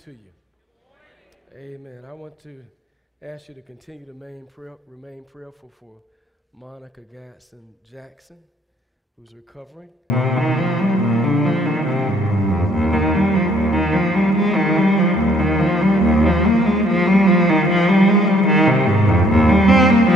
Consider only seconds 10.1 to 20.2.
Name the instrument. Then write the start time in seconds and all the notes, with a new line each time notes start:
cello
10.12 C3
10.36 D#3
10.58 F3
10.80 G3
11.00 A#2
11.24 D3
11.45 F3
11.66 D#3
11.86 C3
12.09 G#2
12.30 G2
12.50 F2
12.71 D#2
12.93 D#3
13.14 G3
13.35 F3
13.53 D#2
13.73 D#3
13.93 F3
14.15 G3
14.36 G#3
14.56 D#3
14.78 G3
14.98 F3
15.18 D#2
15.39 D#3
15.59 F3
15.82 G3
16.03 D#2
16.26 F3
16.47 A#3
16.66 G#3
16.87 F3
17.07 G3
17.26 F3
17.50 D#3
17.69 F3
17.89 G3
18.09 G#3
18.27 G3
18.47 D#3
18.67 C3
18.88 G#2
19.08 F2
19.29 D#2
19.49 G3
19.69 C4
19.90 A#3
20.08 F3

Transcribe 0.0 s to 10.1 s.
to you. Amen. I want to ask you to continue to remain, prayer, remain prayerful for Monica Gatson Jackson, who's recovering,